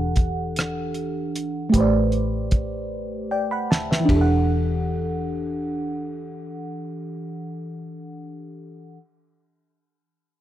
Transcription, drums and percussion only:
0.16 kick medium
0.16 closed hi-hat soft
0.56 cross-stick medium
0.56 closed hi-hat medium
0.94 closed hi-hat soft
1.35 closed hi-hat soft
1.74 kick medium
1.74 closed hi-hat medium
2.12 closed hi-hat soft
2.51 kick medium
2.51 closed hi-hat soft
3.72 snare medium
3.92 snare medium
4.09 kick medium
4.09 ride medium

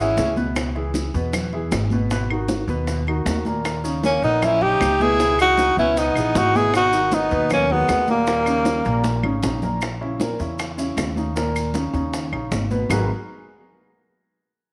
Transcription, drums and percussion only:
0.17 high bongo medium
0.17 low bongo medium
0.17 high conga medium
0.17 maracas medium
0.36 high bongo soft
0.36 high conga medium
0.36 maracas soft
0.56 high bongo medium
0.56 high conga soft
0.56 claves medium
0.56 maracas medium
0.75 high bongo soft
0.75 high conga soft
0.94 high bongo medium
0.94 high conga medium
0.94 maracas medium
1.14 high conga soft
1.14 maracas soft
1.33 high bongo medium
1.33 high conga soft
1.33 low conga medium
1.33 claves medium
1.33 maracas medium
1.52 high bongo soft
1.52 high conga soft
1.71 high bongo medium
1.71 low bongo medium
1.71 high conga medium
1.71 claves medium
1.71 maracas medium
1.90 high bongo soft
1.90 high conga medium
1.90 maracas soft
2.10 high bongo medium
2.10 maracas medium
2.29 high conga soft
2.29 claves medium
2.48 high bongo medium
2.48 high conga loud
2.48 maracas medium
2.68 high bongo soft
2.68 maracas soft
2.87 high bongo medium
2.87 high conga soft
2.87 maracas medium
3.07 high bongo soft
3.07 high conga soft
3.07 claves medium
3.26 high bongo medium
3.26 low bongo medium
3.26 high conga medium
3.26 maracas medium
3.45 high bongo soft
3.45 high conga medium
3.45 maracas soft
3.65 high bongo medium
3.65 high conga soft
3.65 claves medium
3.65 maracas medium
3.84 high bongo soft
3.84 high conga soft
3.84 maracas medium
4.03 high bongo medium
4.03 high conga medium
4.03 maracas medium
4.23 maracas soft
4.42 high bongo medium
4.42 high conga soft
4.42 low conga medium
4.42 claves medium
4.42 maracas medium
4.61 high bongo soft
4.61 high conga soft
4.61 low conga medium
4.81 high bongo medium
4.81 low bongo medium
4.81 high conga medium
4.81 claves medium
4.81 maracas medium
5.00 high bongo soft
5.00 high conga medium
5.00 maracas soft
5.20 high bongo medium
5.20 high conga soft
5.20 maracas medium
5.38 high conga soft
5.38 claves medium
5.38 maracas medium
5.58 high bongo medium
5.58 high conga loud
5.58 maracas medium
5.78 high bongo soft
5.78 maracas soft
5.97 high bongo medium
5.97 high conga soft
5.97 maracas medium
6.16 high bongo soft
6.16 high conga soft
6.16 claves medium
6.16 maracas medium
6.35 high bongo medium
6.35 low bongo medium
6.35 high conga medium
6.35 maracas medium
6.55 high bongo soft
6.55 high conga medium
6.55 maracas soft
6.74 high bongo medium
6.74 claves medium
6.74 maracas medium
6.93 high bongo soft
6.93 high conga soft
6.93 maracas medium
7.12 high bongo medium
7.12 high conga loud
7.12 maracas medium
7.31 high conga soft
7.31 maracas soft
7.50 high bongo medium
7.50 high conga soft
7.50 low conga medium
7.50 claves medium
7.50 maracas medium
7.70 high bongo soft
7.70 high conga soft
7.70 low conga medium
7.89 high bongo medium
7.89 low bongo medium
7.89 high conga medium
7.89 claves medium
7.89 maracas medium
8.07 high bongo soft
8.07 high conga medium
8.07 maracas soft
8.27 high bongo medium
8.27 maracas medium
8.46 high conga soft
8.46 claves medium
8.46 maracas medium
8.65 high bongo medium
8.65 high conga medium
8.65 maracas medium
8.85 high bongo soft
8.85 maracas soft
9.04 high bongo medium
9.04 high conga loud
9.04 maracas medium
9.23 high bongo soft
9.23 high conga medium
9.23 claves medium
9.43 high bongo medium
9.43 low bongo medium
9.43 low conga medium
9.43 maracas medium
9.62 high bongo soft
9.62 low conga medium
9.62 maracas soft
9.81 high bongo medium
9.81 high conga soft
9.81 claves medium
9.81 maracas medium
10.01 high bongo soft
10.01 high conga soft
10.20 high bongo medium
10.20 high conga medium
10.20 maracas medium
10.39 high conga soft
10.39 maracas soft
10.58 high bongo medium
10.58 high conga soft
10.58 claves medium
10.58 maracas medium
10.78 high bongo soft
10.78 high conga soft
10.78 maracas medium
10.97 high bongo medium
10.97 low bongo medium
10.97 high conga medium
10.97 claves medium
10.97 maracas medium
11.16 high bongo soft
11.16 high conga medium
11.16 maracas soft
11.36 high bongo medium
11.36 high conga soft
11.36 maracas medium
11.55 high conga soft
11.55 claves medium
11.55 maracas medium
11.74 high bongo medium
11.74 high conga medium
11.74 maracas medium
11.94 high bongo soft
11.94 high conga soft
11.94 maracas soft
12.13 high bongo medium
12.13 high conga soft
12.13 maracas medium
12.32 high bongo soft
12.32 high conga soft
12.32 claves medium
12.52 high bongo medium
12.52 low bongo medium
12.52 high conga medium
12.52 maracas medium
12.71 high bongo soft
12.71 high conga medium
12.71 maracas soft
12.90 low bongo loud
12.90 low conga medium
12.90 claves medium
12.90 maracas medium

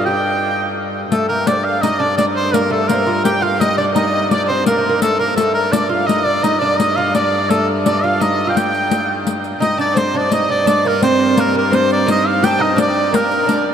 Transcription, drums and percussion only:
1.12 riq medium
1.47 riq medium
1.83 riq medium
2.18 riq medium
2.54 riq medium
2.89 riq medium
3.25 riq medium
3.61 riq medium
3.96 riq medium
4.31 riq medium
4.66 riq medium
5.02 riq medium
5.38 riq medium
5.73 riq medium
6.09 riq medium
6.44 riq medium
6.80 riq medium
7.15 riq medium
7.50 riq medium
7.86 riq medium
8.21 riq medium
8.57 riq medium
8.74 riq soft
8.91 riq medium
9.27 riq medium
9.44 riq soft
9.62 riq medium
9.79 riq soft
9.97 riq medium
10.32 riq medium
10.67 riq medium
10.85 riq soft
11.02 riq medium
11.37 riq medium
11.73 riq medium
11.90 riq soft
12.08 riq medium
12.44 riq medium
12.78 riq medium
13.14 riq medium
13.32 riq soft
13.49 riq medium

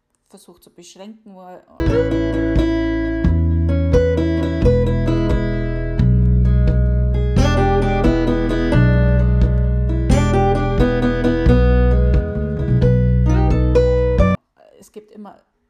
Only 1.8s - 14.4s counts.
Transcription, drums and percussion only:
1.86 kick medium
2.56 kick medium
3.25 kick medium
3.93 kick medium
4.62 kick medium
5.31 kick medium
5.99 kick medium
6.68 kick medium
7.36 kick medium
8.05 kick medium
8.73 kick medium
9.41 kick medium
10.10 kick medium
10.78 kick medium
11.46 kick medium
12.14 kick medium
12.82 kick medium
13.50 kick medium
14.18 kick medium

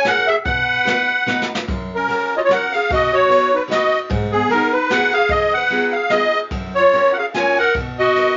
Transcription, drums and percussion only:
0.05 snare medium
0.05 closed hi-hat medium
0.46 kick loud
0.46 closed hi-hat medium
0.87 snare medium
0.87 closed hi-hat medium
1.28 snare soft
1.42 snare medium
1.55 snare medium
1.68 kick medium
1.68 ride medium
2.10 ride medium
2.51 snare medium
2.51 ride soft
2.74 ride medium
2.91 kick loud
2.91 ride medium
3.31 ride medium
3.71 snare medium
3.71 ride medium
4.11 kick loud
4.11 ride medium
4.51 ride medium
4.90 snare medium
4.90 ride soft
5.11 ride soft
5.28 kick loud
5.28 ride medium
5.70 ride soft
6.10 snare medium
6.10 ride soft
6.51 kick medium
6.51 ride soft
6.93 ride medium
7.34 snare medium
7.34 ride soft
7.56 ride soft
7.75 kick medium
7.75 ride medium
8.16 ride medium

